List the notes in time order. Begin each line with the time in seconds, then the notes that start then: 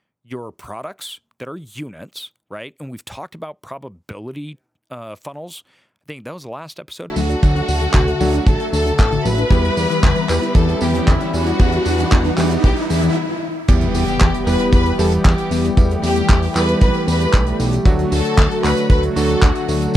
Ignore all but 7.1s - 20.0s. Already playing: F#3 A3 D4 F#4 A4 D5 A5, riser
7.16 D2 F#3 F#4 F#5, open hi-hat, tambourine
7.29 D4, closed hi-hat, tambourine
7.42 D2 D3 F#3 A3 D4 F#4 E5, kick, closed hi-hat, tambourine
7.55 D4, closed hi-hat, tambourine
7.68 D2 D3, open hi-hat, tambourine
7.81 D3, closed hi-hat, tambourine
7.94 D2 C3, kick, clap, closed hi-hat, tambourine
8.07 D3, closed hi-hat, tambourine
8.20 D2 F#3 A3 D4 F#4, open hi-hat, tambourine
8.34 D4, closed hi-hat, tambourine
8.47 A1 D3 A4 A5, kick, closed hi-hat, tambourine
8.60 D4, closed hi-hat, tambourine
8.73 D2 D3 A4 A5, open hi-hat, tambourine
8.86 D3, closed hi-hat, tambourine
8.98 A1 C3 A4 A5, kick, clap, closed hi-hat, tambourine
9.11 D3, closed hi-hat, tambourine
9.25 A1 F#3 B4 B5, open hi-hat, tambourine
9.38 D4, closed hi-hat, tambourine
9.51 E2 E3 G3 B3 E4 G4 B4 B5, kick, closed hi-hat, tambourine
9.64 E4, closed hi-hat, tambourine
9.77 E2 E3, open hi-hat, tambourine
9.90 E3, closed hi-hat, tambourine
10.03 E2 D3, kick, clap, closed hi-hat, tambourine
10.16 E3, closed hi-hat, tambourine
10.29 E2 G3 B3 E4 G4, clap, open hi-hat, tambourine
10.42 E4, closed hi-hat, tambourine
10.55 E2 E3 A4 A5, kick, closed hi-hat, tambourine
10.68 E4, closed hi-hat, tambourine
10.81 E2 E3 G3 B3 E4 G4 G5, open hi-hat, tambourine
10.94 E3, closed hi-hat, tambourine
11.07 E2 D3 E4 E5, kick, clap, closed hi-hat, tambourine
11.20 E3, closed hi-hat, tambourine
11.33 E2 G3 F#4 F#5, open hi-hat, tambourine
11.46 E4, closed hi-hat, tambourine
11.59 E2 E3 G3 B3 E4 B4 F#5, kick, closed hi-hat, tambourine
11.72 E4, closed hi-hat, tambourine
11.85 E2 E3, open hi-hat, tambourine
11.99 E3, closed hi-hat, tambourine
12.11 E2 D3, kick, clap, closed hi-hat, tambourine
12.25 E3, closed hi-hat, tambourine
12.38 E2 G3 B3 E4 G4, clap, open hi-hat, tambourine
12.51 E4, closed hi-hat, tambourine
12.64 B1 E3 G4 G5, kick, closed hi-hat, tambourine
12.76 E4, closed hi-hat, tambourine
12.90 E2 E3 E4 E5, open hi-hat, tambourine
13.02 E3, closed hi-hat, tambourine
13.68 E2 E3 G3 B3 E4 G4, kick, closed hi-hat, crash, tambourine, impact
13.81 closed hi-hat, tambourine
13.94 E2 G4 G5, open hi-hat, tambourine
14.08 closed hi-hat, tambourine
14.20 E2, kick, clap, closed hi-hat, tambourine
14.34 closed hi-hat, tambourine
14.47 E2 G3 B3 E4 G4 B4 B5, open hi-hat, tambourine
14.59 closed hi-hat, tambourine
14.72 E2 B4 B5, kick, closed hi-hat, tambourine
14.86 closed hi-hat, tambourine
14.99 E2 G3 B3 E4 G4 A4 A5, open hi-hat, tambourine
15.11 closed hi-hat, tambourine
15.25 E2 G4 G5, kick, clap, closed hi-hat, tambourine
15.38 closed hi-hat, tambourine
15.51 E2, open hi-hat, tambourine
15.64 closed hi-hat, tambourine
15.77 E2 G3 A3 B3 E4 G4, kick, closed hi-hat, tambourine
15.89 closed hi-hat, tambourine
16.03 E2 G4 G5, open hi-hat, tambourine
16.16 closed hi-hat, tambourine
16.29 E2, kick, clap, closed hi-hat, tambourine
16.43 open hi-hat, tambourine
16.55 E2 G3 B3 E4 G4 B4 B5, clap, open hi-hat, tambourine
16.68 closed hi-hat, tambourine
16.81 B1 B4 B5, kick, closed hi-hat, tambourine
16.94 closed hi-hat, tambourine
17.07 E2 B4 B5, open hi-hat, tambourine
17.20 closed hi-hat, tambourine
17.33 B1, kick, clap, closed hi-hat, tambourine
17.47 closed hi-hat, tambourine
17.60 B1, open hi-hat, tambourine
17.72 closed hi-hat, tambourine
17.85 D2 D3 F#3 A3 D4 F#4, kick, closed hi-hat, tambourine
17.99 closed hi-hat, tambourine
18.12 D2 A4 A5, open hi-hat, tambourine
18.25 closed hi-hat, tambourine
18.38 D2, kick, clap, closed hi-hat, tambourine
18.51 closed hi-hat, tambourine
18.64 D2 F#3 A3 D4 F#4 B4 B5, clap, open hi-hat, tambourine
18.77 closed hi-hat, tambourine
18.90 D2 B4 B5, kick, closed hi-hat, tambourine
19.03 closed hi-hat, tambourine
19.16 D2 F#3 A3 D4 F#4 A4 A5, open hi-hat, tambourine
19.29 closed hi-hat, tambourine
19.42 D2 F#4 F#5, kick, clap, closed hi-hat, tambourine
19.55 closed hi-hat, tambourine
19.68 D2, open hi-hat, tambourine
19.82 closed hi-hat, tambourine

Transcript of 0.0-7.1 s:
your products that are units, right? And we've talked about probability uh, funnels. I think that was the last episode.